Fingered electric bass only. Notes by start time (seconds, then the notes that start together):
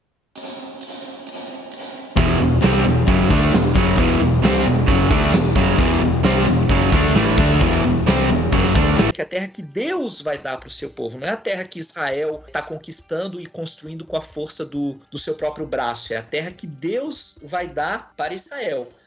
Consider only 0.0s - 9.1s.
2.17 E1
2.40 E1
2.63 C2
2.85 E1
3.08 F#1
3.31 D2
3.53 E1
3.75 F#1
3.98 E1
4.20 E1
4.42 C2
4.66 E1
4.88 F#1
5.11 D2
5.34 E1
5.56 F#1
5.79 E1
6.01 E1
6.24 C2
6.46 E1
6.69 F#1
6.92 D2
7.15 A1
7.39 D2
7.61 E1
7.84 E1
8.08 C2
8.30 E1
8.52 F#1
8.75 D2
8.99 A1